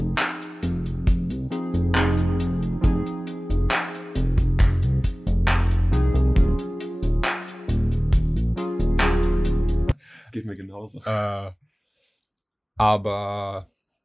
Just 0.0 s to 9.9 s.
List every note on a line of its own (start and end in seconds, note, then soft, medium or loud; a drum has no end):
0.00 0.15 F1 medium
0.00 1.45 F3 medium
0.00 1.45 C4 medium
0.00 1.46 D#4 medium
0.00 1.46 G#4 medium
0.18 clap loud
0.18 closed hi-hat medium
0.42 closed hi-hat medium
0.63 1.31 F1 medium
0.63 closed hi-hat loud
0.86 closed hi-hat soft
1.07 kick loud
1.07 closed hi-hat medium
1.30 1.47 C2 medium
1.30 closed hi-hat medium
1.50 1.90 F3 medium
1.50 1.90 C4 medium
1.50 1.90 D#4 medium
1.50 1.90 G#4 medium
1.50 closed hi-hat medium
1.74 2.77 F1 loud
1.74 closed hi-hat soft
1.94 2.78 F3 medium
1.94 2.78 C4 medium
1.94 2.78 D#4 medium
1.94 2.78 G#4 loud
1.94 clap loud
1.94 closed hi-hat medium
2.18 closed hi-hat medium
2.40 closed hi-hat medium
2.63 closed hi-hat soft
2.81 3.02 F1 medium
2.81 5.86 F3 medium
2.81 5.86 C4 medium
2.81 5.87 D#4 medium
2.81 5.87 G#4 loud
2.81 kick loud
2.81 closed hi-hat medium
3.06 closed hi-hat medium
3.27 closed hi-hat medium
3.50 3.67 F1 medium
3.50 closed hi-hat medium
3.71 clap loud
3.71 closed hi-hat medium
3.95 closed hi-hat medium
4.15 4.84 F1 medium
4.15 closed hi-hat medium
4.38 kick loud
4.38 closed hi-hat soft
4.60 kick loud
4.60 clap soft
4.60 closed hi-hat medium
4.82 5.00 C2 medium
4.82 closed hi-hat soft
5.04 kick medium
5.04 closed hi-hat medium
5.27 5.94 F1 loud
5.27 closed hi-hat soft
5.48 clap loud
5.48 closed hi-hat medium
5.71 closed hi-hat medium
5.91 6.11 C2 medium
5.91 6.31 F3 medium
5.91 6.31 C4 medium
5.91 6.31 D#4 medium
5.91 6.31 G#4 loud
5.91 closed hi-hat loud
6.14 6.32 C2 loud
6.14 closed hi-hat medium
6.35 6.55 D#1 medium
6.35 8.51 F#3 medium
6.35 8.51 C#4 medium
6.35 8.52 F4 medium
6.35 8.52 G#4 medium
6.35 kick loud
6.35 closed hi-hat medium
6.59 closed hi-hat medium
6.81 closed hi-hat medium
7.03 7.20 D#1 medium
7.03 closed hi-hat medium
7.25 clap loud
7.25 closed hi-hat medium
7.48 closed hi-hat medium
7.68 8.37 D#1 medium
7.68 closed hi-hat medium
7.92 closed hi-hat medium
8.13 kick loud
8.13 closed hi-hat medium
8.35 8.53 A#1 medium
8.35 closed hi-hat soft
8.56 8.95 F#3 medium
8.56 8.96 C#4 medium
8.56 8.96 F4 medium
8.56 8.96 G#4 medium
8.56 closed hi-hat loud
8.79 9.83 D#1 loud
8.79 closed hi-hat medium
9.00 9.83 F#3 medium
9.00 9.84 C#4 medium
9.00 9.84 F4 medium
9.00 9.84 G#4 loud
9.00 clap loud
9.00 closed hi-hat medium
9.23 closed hi-hat medium
9.45 closed hi-hat loud
9.69 closed hi-hat medium
9.87 9.92 F#3 medium
9.87 9.92 C#4 medium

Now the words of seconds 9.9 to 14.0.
Geht mir genauso. äh, aber